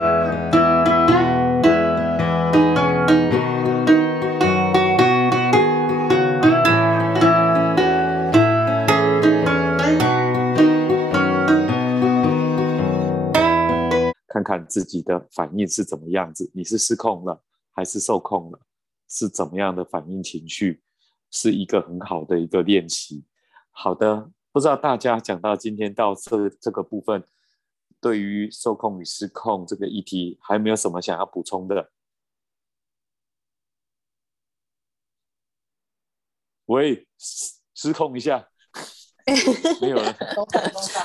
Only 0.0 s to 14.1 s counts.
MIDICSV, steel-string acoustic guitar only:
0, 0, Header, 1, 2, 480
1, 0, Start_track
1, 0, Key_signature, 4, "major"
1, 0, Tempo, 557103
1, 1414, Time_signature, 3, 2, 24, 8
1, 12180, End_track
2, 0, Start_track
2, 0, Title_t, "Steel-string acoustic guitar"
2, 0, Program_c, 0, 25
2, 0, Note_on_c, 0, 40, 66
2, 0, Note_on_c, 0, 56, 53
2, 0, Note_on_c, 0, 59, 64
2, 266, Note_off_c, 0, 59, 0
2, 276, Note_on_c, 0, 59, 55
2, 453, Note_on_c, 0, 52, 64
2, 454, Note_off_c, 0, 59, 0
2, 458, Note_on_c, 0, 59, 61
2, 738, Note_off_c, 0, 59, 0
2, 742, Note_on_c, 0, 59, 55
2, 927, Note_on_c, 0, 47, 59
2, 1387, Note_off_c, 0, 47, 0
2, 1389, Note_off_c, 0, 52, 0
2, 1394, Note_off_c, 0, 56, 0
2, 1403, Note_off_c, 0, 40, 0
2, 1413, Note_on_c, 0, 40, 65
2, 1418, Note_on_c, 0, 56, 58
2, 1696, Note_off_c, 0, 59, 0
2, 1699, Note_on_c, 0, 59, 54
2, 1886, Note_on_c, 0, 52, 67
2, 1888, Note_off_c, 0, 59, 0
2, 1891, Note_on_c, 0, 59, 66
2, 2187, Note_on_c, 0, 68, 63
2, 2369, Note_on_c, 0, 47, 61
2, 2826, Note_off_c, 0, 52, 0
2, 2828, Note_off_c, 0, 47, 0
2, 2831, Note_off_c, 0, 56, 0
2, 2833, Note_off_c, 0, 68, 0
2, 2848, Note_on_c, 0, 47, 71
2, 2853, Note_off_c, 0, 40, 0
2, 2859, Note_on_c, 0, 51, 58
2, 2863, Note_off_c, 0, 59, 0
2, 2863, Note_on_c, 0, 59, 58
2, 2867, Note_on_c, 0, 63, 56
2, 2873, Note_on_c, 0, 66, 64
2, 3144, Note_off_c, 0, 66, 0
2, 3147, Note_on_c, 0, 66, 64
2, 3324, Note_off_c, 0, 51, 0
2, 3331, Note_off_c, 0, 47, 0
2, 3334, Note_off_c, 0, 63, 0
2, 3334, Note_on_c, 0, 51, 65
2, 3338, Note_on_c, 0, 63, 66
2, 3629, Note_off_c, 0, 66, 0
2, 3632, Note_on_c, 0, 66, 64
2, 3815, Note_on_c, 0, 42, 61
2, 4271, Note_off_c, 0, 42, 0
2, 4271, Note_off_c, 0, 51, 0
2, 4272, Note_off_c, 0, 63, 0
2, 4275, Note_off_c, 0, 59, 0
2, 4277, Note_off_c, 0, 66, 0
2, 4293, Note_on_c, 0, 47, 69
2, 4299, Note_on_c, 0, 59, 57
2, 4573, Note_off_c, 0, 59, 0
2, 4584, Note_on_c, 0, 59, 54
2, 4773, Note_on_c, 0, 51, 64
2, 4774, Note_off_c, 0, 47, 0
2, 4781, Note_on_c, 0, 66, 65
2, 5064, Note_off_c, 0, 66, 0
2, 5074, Note_on_c, 0, 66, 63
2, 5253, Note_on_c, 0, 49, 63
2, 5540, Note_off_c, 0, 49, 0
2, 5543, Note_on_c, 0, 47, 58
2, 5711, Note_off_c, 0, 51, 0
2, 5714, Note_off_c, 0, 59, 0
2, 5719, Note_off_c, 0, 66, 0
2, 5736, Note_off_c, 0, 47, 0
2, 5746, Note_on_c, 0, 45, 67
2, 5751, Note_on_c, 0, 52, 58
2, 5759, Note_on_c, 0, 57, 55
2, 5765, Note_on_c, 0, 61, 60
2, 6026, Note_off_c, 0, 61, 0
2, 6030, Note_on_c, 0, 61, 59
2, 6217, Note_off_c, 0, 52, 0
2, 6220, Note_on_c, 0, 52, 67
2, 6221, Note_off_c, 0, 61, 0
2, 6224, Note_on_c, 0, 61, 60
2, 6503, Note_off_c, 0, 61, 0
2, 6506, Note_on_c, 0, 61, 59
2, 6701, Note_on_c, 0, 40, 58
2, 6702, Note_off_c, 0, 45, 0
2, 7156, Note_off_c, 0, 61, 0
2, 7157, Note_off_c, 0, 52, 0
2, 7163, Note_off_c, 0, 57, 0
2, 7170, Note_on_c, 0, 45, 74
2, 7176, Note_on_c, 0, 57, 62
2, 7180, Note_off_c, 0, 40, 0
2, 7471, Note_on_c, 0, 61, 63
2, 7647, Note_off_c, 0, 61, 0
2, 7647, Note_on_c, 0, 52, 67
2, 7657, Note_on_c, 0, 61, 72
2, 7932, Note_off_c, 0, 61, 0
2, 7942, Note_on_c, 0, 61, 65
2, 8119, Note_on_c, 0, 40, 67
2, 8135, Note_off_c, 0, 45, 0
2, 8590, Note_off_c, 0, 52, 0
2, 8594, Note_off_c, 0, 57, 0
2, 8595, Note_off_c, 0, 61, 0
2, 8609, Note_off_c, 0, 40, 0
2, 8617, Note_on_c, 0, 47, 73
2, 8622, Note_on_c, 0, 59, 61
2, 8912, Note_on_c, 0, 66, 68
2, 9090, Note_on_c, 0, 51, 67
2, 9094, Note_on_c, 0, 63, 63
2, 9099, Note_off_c, 0, 47, 0
2, 9383, Note_off_c, 0, 66, 0
2, 9387, Note_on_c, 0, 66, 66
2, 9572, Note_on_c, 0, 42, 68
2, 10032, Note_off_c, 0, 42, 0
2, 10032, Note_off_c, 0, 51, 0
2, 10034, Note_off_c, 0, 63, 0
2, 10037, Note_off_c, 0, 66, 0
2, 10063, Note_on_c, 0, 47, 71
2, 10066, Note_off_c, 0, 59, 0
2, 10069, Note_on_c, 0, 59, 63
2, 10354, Note_on_c, 0, 66, 63
2, 10539, Note_on_c, 0, 51, 68
2, 10541, Note_off_c, 0, 47, 0
2, 10547, Note_on_c, 0, 63, 66
2, 10824, Note_off_c, 0, 66, 0
2, 10835, Note_on_c, 0, 66, 64
2, 11014, Note_on_c, 0, 42, 60
2, 11472, Note_off_c, 0, 42, 0
2, 11475, Note_off_c, 0, 51, 0
2, 11478, Note_off_c, 0, 59, 0
2, 11479, Note_off_c, 0, 63, 0
2, 11480, Note_off_c, 0, 66, 0
2, 11504, Note_on_c, 0, 40, 66
2, 11794, Note_on_c, 0, 59, 57
2, 12180, Note_off_c, 0, 40, 0
2, 12180, Note_off_c, 0, 59, 0
2, 12180, End_track
0, 0, End_of_file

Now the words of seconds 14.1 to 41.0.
看看自己的反应是怎么样子，你是失控了还是受控了，是怎么样的反应情绪，是一个很好的一个练习。好的。不知道大家讲到今天到这这个部分，对于受控与失控这个议题，还没有什么想要补充的？喂，失失控一下，没有了，